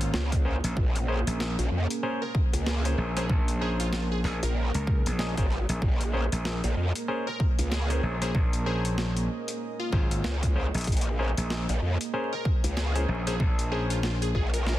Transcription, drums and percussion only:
0.01 closed hi-hat
0.14 snare
0.32 kick, closed hi-hat
0.64 closed hi-hat
0.77 kick
0.96 closed hi-hat
1.27 closed hi-hat
1.40 snare
1.59 closed hi-hat
1.90 closed hi-hat
2.35 kick
2.54 closed hi-hat
2.67 snare
2.85 closed hi-hat
3.17 snare, closed hi-hat
3.29 kick
3.48 closed hi-hat
3.80 closed hi-hat
3.93 snare
4.24 snare
4.43 closed hi-hat
4.74 closed hi-hat
4.87 kick
5.06 closed hi-hat
5.19 snare
5.37 kick, closed hi-hat
5.50 snare
5.69 closed hi-hat
5.82 kick
6.01 closed hi-hat
6.32 closed hi-hat
6.45 snare
6.64 closed hi-hat
6.95 closed hi-hat
7.40 kick
7.59 closed hi-hat
7.72 snare
7.90 closed hi-hat
8.22 snare, closed hi-hat
8.35 kick
8.53 closed hi-hat
8.85 closed hi-hat
8.98 snare
9.17 closed hi-hat
9.48 closed hi-hat
9.93 kick
10.11 closed hi-hat
10.24 snare
10.43 kick, closed hi-hat
10.74 closed hi-hat
10.78 closed hi-hat
10.81 closed hi-hat
10.84 kick, closed hi-hat
10.87 closed hi-hat
10.92 closed hi-hat
10.97 closed hi-hat
11.01 closed hi-hat
11.38 closed hi-hat
11.50 snare
11.69 closed hi-hat
12.01 closed hi-hat
12.45 kick
12.64 closed hi-hat
12.77 snare
12.96 closed hi-hat
13.27 snare, closed hi-hat
13.40 kick
13.59 closed hi-hat
13.90 closed hi-hat
14.03 snare
14.22 closed hi-hat
14.35 kick
14.54 closed hi-hat
14.67 snare

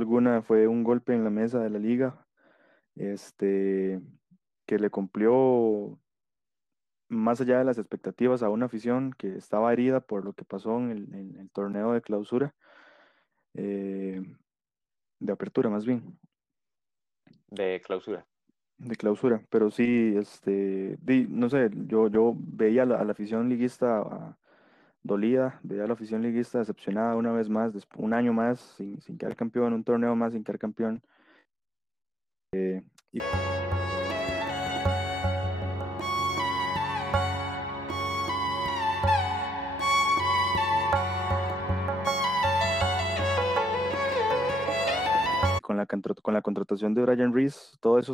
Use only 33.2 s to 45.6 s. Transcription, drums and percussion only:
33.33 tabla na, tabla ge
33.72 tabla na, tabla ge
33.91 tabla ge
34.10 tabla te
34.19 tabla te
34.29 tabla ke
34.38 tabla te
34.47 tabla te
34.57 tabla te
34.67 tabla ke
34.76 tabla te
34.85 tabla na, tabla ge
35.24 tabla na, tabla ge
35.43 tabla ge
35.62 tabla tin, tabla ge
35.81 tabla na
35.99 tabla te
36.38 tabla te
36.76 tabla ke
37.14 tabla na, tabla ge
37.90 tabla te
38.28 tabla te
38.66 tabla ke
39.03 tabla na, tabla ge
39.79 tabla te
40.17 tabla te
40.55 tabla ke
40.93 tabla na, tabla ge
41.30 tabla na, tabla ge
41.50 tabla te
41.60 tabla ge
41.69 tabla tin, tabla ge
41.88 tabla na
42.07 tabla na
42.44 tabla na, tabla ge
42.63 tabla ge
42.81 tabla na, tabla ge
43.00 tabla ge
43.19 tabla tin, tabla ge
43.38 tabla na
43.56 tabla na
43.93 tabla te
44.12 tabla te
44.30 tabla na
44.50 tabla ke
44.68 tabla tin
44.87 tabla na
45.06 tabla te
45.15 tabla te
45.24 tabla ke
45.33 tabla te
45.43 tabla na, tabla ge

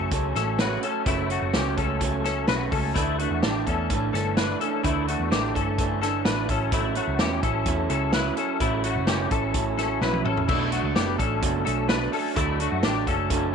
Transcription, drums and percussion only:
0.11 kick, closed hi-hat
0.35 snare, closed hi-hat
0.59 snare, closed hi-hat
0.83 closed hi-hat
1.06 kick, closed hi-hat
1.30 closed hi-hat
1.53 snare, closed hi-hat
1.77 kick, closed hi-hat
2.01 kick, closed hi-hat
2.24 snare, closed hi-hat
2.48 snare, closed hi-hat
2.72 kick, open hi-hat
2.96 kick, closed hi-hat
3.19 closed hi-hat
3.43 snare, closed hi-hat
3.67 kick, closed hi-hat
3.90 kick, closed hi-hat
4.14 snare, closed hi-hat
4.37 snare, closed hi-hat
4.61 closed hi-hat
4.84 kick, closed hi-hat
5.08 closed hi-hat
5.32 snare, closed hi-hat
5.55 kick, closed hi-hat
5.78 kick, closed hi-hat
6.02 snare, closed hi-hat
6.25 snare, closed hi-hat
6.49 kick, closed hi-hat
6.72 kick, closed hi-hat
6.95 closed hi-hat
7.19 snare, closed hi-hat
7.43 kick, closed hi-hat
7.66 kick, closed hi-hat
7.90 closed hi-hat
8.13 snare, closed hi-hat
8.37 closed hi-hat
8.60 kick, closed hi-hat
8.84 closed hi-hat
9.07 snare, closed hi-hat
9.31 kick, closed hi-hat
9.54 kick, closed hi-hat
9.78 snare, closed hi-hat
10.01 snare
10.13 high tom
10.25 mid tom
10.37 floor tom
10.49 kick, crash
10.72 closed hi-hat
10.96 snare, closed hi-hat
11.19 kick, closed hi-hat
11.42 kick, closed hi-hat
11.66 closed hi-hat
11.89 snare, closed hi-hat
12.13 open hi-hat
12.36 kick, closed hi-hat
12.60 closed hi-hat
12.83 snare, closed hi-hat
13.07 kick, closed hi-hat
13.30 kick, closed hi-hat

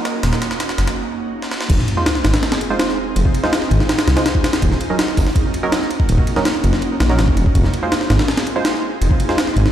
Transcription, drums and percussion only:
0.05 snare, ride
0.23 snare, ride
0.33 snare
0.42 snare, ride
0.51 snare
0.60 snare, ride
0.69 snare
0.78 snare, ride
0.87 snare, ride
1.42 snare
1.51 snare
1.61 snare
1.70 kick, crash, ride
1.79 snare
1.88 ride
2.06 snare, ride
2.15 snare
2.25 snare, ride
2.34 snare, ride
2.43 snare, ride
2.52 snare, ride
2.61 ride
2.79 snare, ride
2.89 snare
3.16 ride
3.25 kick
3.35 ride
3.44 snare
3.53 snare, ride
3.62 snare
3.71 ride
3.80 snare
3.89 snare, ride
3.99 snare, ride
4.08 snare, ride
4.17 snare, ride
4.26 snare, ride
4.35 kick
4.44 snare, ride
4.53 snare, ride
4.62 kick, ride
4.72 snare
4.81 ride
4.99 snare, ride
5.08 snare
5.17 kick, open hi-hat
5.27 snare
5.36 kick, ride
5.54 ride
5.72 snare, ride
5.81 snare
5.91 ride
6.00 kick
6.09 ride
6.18 kick
6.27 ride
6.36 snare
6.45 snare, ride
6.55 snare
6.64 ride
6.73 snare
6.82 ride
7.00 snare, ride
7.09 snare
7.19 snare, ride
7.28 kick
7.37 ride
7.46 kick
7.55 kick, ride
7.64 snare
7.74 ride
7.92 snare, ride
8.01 snare
8.10 snare, ride
8.19 snare, ride
8.28 snare, ride
8.37 snare, ride
8.47 ride
8.65 snare, ride
8.74 snare
9.02 ride
9.11 kick
9.20 ride
9.29 snare
9.38 snare, ride
9.47 snare
9.57 ride
9.66 snare

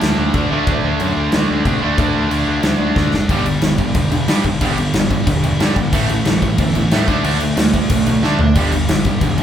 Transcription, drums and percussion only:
0.01 snare, crash
0.34 kick, crash
0.67 kick, crash
1.00 crash
1.32 snare, crash
1.65 kick, crash
1.98 kick, crash
2.31 crash
2.63 snare, crash
2.96 kick, snare
3.14 snare
3.29 kick, crash
3.46 crash
3.62 snare, crash
3.78 kick, crash
3.94 kick, crash
4.12 crash
4.28 snare, crash
4.44 kick, crash
4.61 kick, crash
4.78 crash
4.94 snare, crash
5.10 kick, crash
5.27 kick, crash
5.44 crash
5.60 snare, crash
5.76 kick, crash
5.93 kick, crash
6.09 crash
6.25 snare, crash
6.42 kick, crash
6.58 kick, crash
6.75 crash
6.91 snare, crash
7.08 kick, crash
7.24 crash
7.40 crash
7.57 snare, crash
7.74 kick, crash
7.89 kick, crash
8.06 crash
8.24 snare
8.39 floor tom
8.55 kick, crash
8.72 crash
8.89 snare, crash
9.05 kick, crash
9.21 kick, crash
9.38 crash

